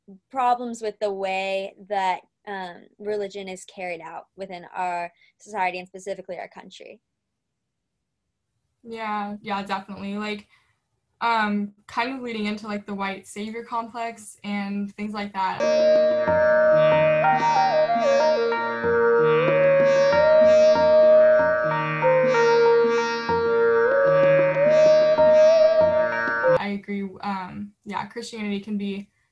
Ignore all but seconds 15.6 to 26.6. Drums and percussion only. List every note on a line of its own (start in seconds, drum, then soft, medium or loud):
15.63 tabla te medium
15.80 tabla te medium
15.95 tabla ke soft
16.11 tabla te medium
16.28 tabla tin medium
16.28 tabla ge medium
16.92 tabla tin medium
16.92 tabla ge medium
17.24 tabla na medium
17.40 tabla ke medium
17.56 tabla tin medium
18.20 tabla tin medium
18.52 tabla na medium
18.84 tabla tin medium
18.84 tabla ge medium
19.48 tabla te medium
19.64 tabla te medium
19.80 tabla ke medium
19.96 tabla te medium
20.12 tabla na medium
20.12 tabla ge medium
20.44 tabla ge soft
20.75 tabla tin medium
20.75 tabla ge medium
21.39 tabla tin medium
21.39 tabla ge medium
21.71 tabla na medium
22.02 tabla tin medium
22.34 tabla na medium
22.66 tabla tin medium
22.98 tabla na medium
23.29 tabla tin medium
23.29 tabla ge medium
23.91 tabla te medium
24.07 tabla te medium
24.23 tabla ke medium
24.39 tabla te medium
24.55 tabla te medium
24.71 tabla te medium
24.86 tabla ke soft
25.02 tabla te medium
25.18 tabla tin medium
25.18 tabla ge medium
25.81 tabla tin medium
25.81 tabla ge medium
26.12 tabla na medium
26.28 tabla ke medium
26.44 tabla tin medium